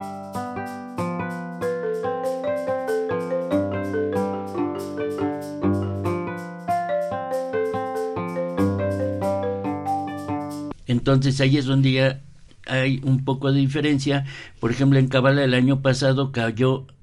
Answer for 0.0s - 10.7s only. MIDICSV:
0, 0, Header, 1, 4, 480
1, 0, Start_track
1, 0, Tempo, 422833
1, 1115, Time_signature, 12, 3, 24, 8
1, 12168, End_track
2, 0, Start_track
2, 0, Title_t, "Balafon"
2, 0, Program_c, 0, 12
2, 1841, Note_on_c, 0, 71, 96
2, 2078, Note_on_c, 0, 69, 85
2, 2087, Note_off_c, 0, 71, 0
2, 2307, Note_on_c, 0, 71, 80
2, 2326, Note_off_c, 0, 69, 0
2, 2536, Note_off_c, 0, 71, 0
2, 2537, Note_on_c, 0, 72, 99
2, 2766, Note_on_c, 0, 74, 105
2, 2796, Note_off_c, 0, 72, 0
2, 3031, Note_off_c, 0, 74, 0
2, 3031, Note_on_c, 0, 72, 99
2, 3258, Note_off_c, 0, 72, 0
2, 3267, Note_on_c, 0, 69, 104
2, 3496, Note_off_c, 0, 69, 0
2, 3511, Note_on_c, 0, 71, 88
2, 3738, Note_off_c, 0, 71, 0
2, 3752, Note_on_c, 0, 72, 90
2, 3981, Note_on_c, 0, 74, 105
2, 4004, Note_off_c, 0, 72, 0
2, 4218, Note_on_c, 0, 67, 98
2, 4238, Note_off_c, 0, 74, 0
2, 4451, Note_off_c, 0, 67, 0
2, 4466, Note_on_c, 0, 69, 93
2, 4683, Note_on_c, 0, 71, 101
2, 4720, Note_off_c, 0, 69, 0
2, 4920, Note_on_c, 0, 67, 79
2, 4949, Note_off_c, 0, 71, 0
2, 5160, Note_on_c, 0, 65, 81
2, 5162, Note_off_c, 0, 67, 0
2, 5392, Note_on_c, 0, 67, 92
2, 5427, Note_off_c, 0, 65, 0
2, 5637, Note_off_c, 0, 67, 0
2, 5647, Note_on_c, 0, 69, 75
2, 5885, Note_on_c, 0, 67, 91
2, 5910, Note_off_c, 0, 69, 0
2, 6376, Note_on_c, 0, 65, 83
2, 6396, Note_off_c, 0, 67, 0
2, 6611, Note_on_c, 0, 67, 88
2, 6634, Note_off_c, 0, 65, 0
2, 6858, Note_on_c, 0, 65, 84
2, 6871, Note_off_c, 0, 67, 0
2, 7090, Note_off_c, 0, 65, 0
2, 7581, Note_on_c, 0, 77, 93
2, 7822, Note_on_c, 0, 74, 93
2, 7835, Note_off_c, 0, 77, 0
2, 8299, Note_on_c, 0, 72, 93
2, 8322, Note_off_c, 0, 74, 0
2, 8549, Note_on_c, 0, 69, 86
2, 8554, Note_off_c, 0, 72, 0
2, 9010, Note_off_c, 0, 69, 0
2, 9023, Note_on_c, 0, 69, 78
2, 9489, Note_on_c, 0, 72, 80
2, 9522, Note_off_c, 0, 69, 0
2, 9602, Note_off_c, 0, 72, 0
2, 9735, Note_on_c, 0, 71, 104
2, 9974, Note_on_c, 0, 74, 94
2, 9990, Note_off_c, 0, 71, 0
2, 10211, Note_on_c, 0, 72, 89
2, 10230, Note_off_c, 0, 74, 0
2, 10461, Note_on_c, 0, 74, 102
2, 10468, Note_off_c, 0, 72, 0
2, 10703, Note_on_c, 0, 71, 93
2, 10713, Note_off_c, 0, 74, 0
2, 11153, Note_off_c, 0, 71, 0
2, 11189, Note_on_c, 0, 79, 89
2, 12168, Note_off_c, 0, 79, 0
2, 12168, End_track
3, 0, Start_track
3, 0, Title_t, "Kora"
3, 0, Program_c, 1, 46
3, 0, Note_on_c, 1, 43, 83
3, 0, Note_on_c, 1, 50, 57
3, 0, Note_on_c, 1, 55, 86
3, 0, Note_on_c, 1, 67, 63
3, 0, Note_on_c, 1, 69, 58
3, 0, Note_on_c, 1, 76, 63
3, 198, Note_off_c, 1, 69, 0
3, 396, Note_on_c, 1, 59, 67
3, 634, Note_off_c, 1, 67, 0
3, 638, Note_on_c, 1, 67, 64
3, 875, Note_off_c, 1, 43, 0
3, 1093, Note_off_c, 1, 76, 0
3, 1114, Note_on_c, 1, 53, 90
3, 1172, Note_off_c, 1, 50, 0
3, 1172, Note_off_c, 1, 55, 0
3, 1355, Note_on_c, 1, 71, 74
3, 1829, Note_on_c, 1, 65, 64
3, 2242, Note_off_c, 1, 67, 0
3, 2317, Note_on_c, 1, 60, 82
3, 2385, Note_off_c, 1, 59, 0
3, 2385, Note_off_c, 1, 71, 0
3, 2807, Note_on_c, 1, 72, 68
3, 3038, Note_off_c, 1, 60, 0
3, 3042, Note_on_c, 1, 60, 74
3, 3512, Note_off_c, 1, 53, 0
3, 3526, Note_on_c, 1, 53, 82
3, 3547, Note_off_c, 1, 65, 0
3, 3991, Note_on_c, 1, 43, 85
3, 4057, Note_off_c, 1, 53, 0
3, 4155, Note_off_c, 1, 72, 0
3, 4238, Note_on_c, 1, 72, 72
3, 4714, Note_on_c, 1, 55, 75
3, 5086, Note_off_c, 1, 60, 0
3, 5196, Note_on_c, 1, 50, 82
3, 5256, Note_off_c, 1, 55, 0
3, 5586, Note_off_c, 1, 72, 0
3, 5673, Note_on_c, 1, 74, 74
3, 5899, Note_off_c, 1, 50, 0
3, 5912, Note_on_c, 1, 50, 70
3, 6380, Note_off_c, 1, 43, 0
3, 6393, Note_on_c, 1, 43, 81
3, 6871, Note_on_c, 1, 53, 92
3, 6931, Note_off_c, 1, 74, 0
3, 6934, Note_off_c, 1, 43, 0
3, 6934, Note_off_c, 1, 50, 0
3, 7117, Note_on_c, 1, 71, 68
3, 7588, Note_on_c, 1, 65, 76
3, 8075, Note_on_c, 1, 60, 77
3, 8144, Note_off_c, 1, 71, 0
3, 8549, Note_on_c, 1, 72, 70
3, 8777, Note_off_c, 1, 60, 0
3, 8781, Note_on_c, 1, 60, 81
3, 9253, Note_off_c, 1, 53, 0
3, 9267, Note_on_c, 1, 53, 83
3, 9307, Note_off_c, 1, 65, 0
3, 9742, Note_on_c, 1, 43, 90
3, 9808, Note_off_c, 1, 53, 0
3, 9898, Note_off_c, 1, 72, 0
3, 9984, Note_on_c, 1, 72, 66
3, 10461, Note_on_c, 1, 55, 70
3, 10825, Note_off_c, 1, 60, 0
3, 10947, Note_on_c, 1, 50, 78
3, 11007, Note_off_c, 1, 55, 0
3, 11332, Note_off_c, 1, 72, 0
3, 11435, Note_on_c, 1, 74, 72
3, 11660, Note_off_c, 1, 50, 0
3, 11673, Note_on_c, 1, 50, 79
3, 12146, Note_off_c, 1, 43, 0
3, 12168, Note_off_c, 1, 50, 0
3, 12168, Note_off_c, 1, 74, 0
3, 12168, End_track
4, 0, Start_track
4, 0, Title_t, "Drums"
4, 30, Note_on_c, 9, 82, 46
4, 143, Note_off_c, 9, 82, 0
4, 148, Note_on_c, 9, 82, 21
4, 260, Note_off_c, 9, 82, 0
4, 260, Note_on_c, 9, 82, 19
4, 373, Note_off_c, 9, 82, 0
4, 380, Note_on_c, 9, 82, 73
4, 493, Note_off_c, 9, 82, 0
4, 511, Note_on_c, 9, 82, 21
4, 625, Note_off_c, 9, 82, 0
4, 753, Note_on_c, 9, 82, 53
4, 866, Note_off_c, 9, 82, 0
4, 997, Note_on_c, 9, 82, 20
4, 1110, Note_off_c, 9, 82, 0
4, 1110, Note_on_c, 9, 82, 61
4, 1224, Note_off_c, 9, 82, 0
4, 1477, Note_on_c, 9, 82, 43
4, 1591, Note_off_c, 9, 82, 0
4, 1725, Note_on_c, 9, 82, 20
4, 1838, Note_off_c, 9, 82, 0
4, 1840, Note_on_c, 9, 82, 65
4, 1953, Note_off_c, 9, 82, 0
4, 2202, Note_on_c, 9, 82, 47
4, 2316, Note_off_c, 9, 82, 0
4, 2554, Note_on_c, 9, 82, 65
4, 2668, Note_off_c, 9, 82, 0
4, 2680, Note_on_c, 9, 82, 17
4, 2793, Note_off_c, 9, 82, 0
4, 2912, Note_on_c, 9, 82, 47
4, 3026, Note_off_c, 9, 82, 0
4, 3038, Note_on_c, 9, 82, 20
4, 3152, Note_off_c, 9, 82, 0
4, 3161, Note_on_c, 9, 82, 20
4, 3269, Note_off_c, 9, 82, 0
4, 3269, Note_on_c, 9, 82, 71
4, 3382, Note_off_c, 9, 82, 0
4, 3632, Note_on_c, 9, 82, 43
4, 3745, Note_off_c, 9, 82, 0
4, 3873, Note_on_c, 9, 82, 18
4, 3987, Note_off_c, 9, 82, 0
4, 3992, Note_on_c, 9, 82, 52
4, 4106, Note_off_c, 9, 82, 0
4, 4355, Note_on_c, 9, 82, 47
4, 4469, Note_off_c, 9, 82, 0
4, 4721, Note_on_c, 9, 82, 60
4, 4835, Note_off_c, 9, 82, 0
4, 5076, Note_on_c, 9, 82, 48
4, 5189, Note_off_c, 9, 82, 0
4, 5439, Note_on_c, 9, 82, 68
4, 5552, Note_off_c, 9, 82, 0
4, 5555, Note_on_c, 9, 82, 19
4, 5668, Note_off_c, 9, 82, 0
4, 5794, Note_on_c, 9, 82, 52
4, 5907, Note_off_c, 9, 82, 0
4, 6041, Note_on_c, 9, 82, 20
4, 6150, Note_off_c, 9, 82, 0
4, 6150, Note_on_c, 9, 82, 74
4, 6264, Note_off_c, 9, 82, 0
4, 6512, Note_on_c, 9, 82, 53
4, 6625, Note_off_c, 9, 82, 0
4, 6753, Note_on_c, 9, 82, 21
4, 6867, Note_off_c, 9, 82, 0
4, 6873, Note_on_c, 9, 82, 72
4, 6986, Note_off_c, 9, 82, 0
4, 7238, Note_on_c, 9, 82, 55
4, 7352, Note_off_c, 9, 82, 0
4, 7484, Note_on_c, 9, 82, 21
4, 7597, Note_off_c, 9, 82, 0
4, 7605, Note_on_c, 9, 82, 73
4, 7719, Note_off_c, 9, 82, 0
4, 7963, Note_on_c, 9, 82, 55
4, 8076, Note_off_c, 9, 82, 0
4, 8319, Note_on_c, 9, 82, 72
4, 8432, Note_off_c, 9, 82, 0
4, 8433, Note_on_c, 9, 82, 21
4, 8546, Note_off_c, 9, 82, 0
4, 8683, Note_on_c, 9, 82, 53
4, 8797, Note_off_c, 9, 82, 0
4, 8797, Note_on_c, 9, 82, 22
4, 8910, Note_off_c, 9, 82, 0
4, 8917, Note_on_c, 9, 82, 21
4, 9030, Note_off_c, 9, 82, 0
4, 9036, Note_on_c, 9, 82, 65
4, 9150, Note_off_c, 9, 82, 0
4, 9400, Note_on_c, 9, 82, 53
4, 9514, Note_off_c, 9, 82, 0
4, 9633, Note_on_c, 9, 82, 19
4, 9746, Note_off_c, 9, 82, 0
4, 9751, Note_on_c, 9, 82, 61
4, 9865, Note_off_c, 9, 82, 0
4, 10111, Note_on_c, 9, 82, 52
4, 10224, Note_off_c, 9, 82, 0
4, 10230, Note_on_c, 9, 82, 22
4, 10343, Note_off_c, 9, 82, 0
4, 10356, Note_on_c, 9, 82, 21
4, 10470, Note_off_c, 9, 82, 0
4, 10478, Note_on_c, 9, 82, 64
4, 10591, Note_off_c, 9, 82, 0
4, 10959, Note_on_c, 9, 82, 24
4, 11073, Note_off_c, 9, 82, 0
4, 11208, Note_on_c, 9, 82, 67
4, 11322, Note_off_c, 9, 82, 0
4, 11328, Note_on_c, 9, 82, 20
4, 11441, Note_off_c, 9, 82, 0
4, 11444, Note_on_c, 9, 82, 21
4, 11552, Note_off_c, 9, 82, 0
4, 11552, Note_on_c, 9, 82, 52
4, 11666, Note_off_c, 9, 82, 0
4, 11806, Note_on_c, 9, 82, 22
4, 11919, Note_off_c, 9, 82, 0
4, 11925, Note_on_c, 9, 82, 73
4, 12039, Note_off_c, 9, 82, 0
4, 12168, End_track
0, 0, End_of_file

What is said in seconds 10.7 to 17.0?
Entonces ahí es donde ya hay un poco de diferencia. Por ejemplo, en Kabbalah el año pasado cayó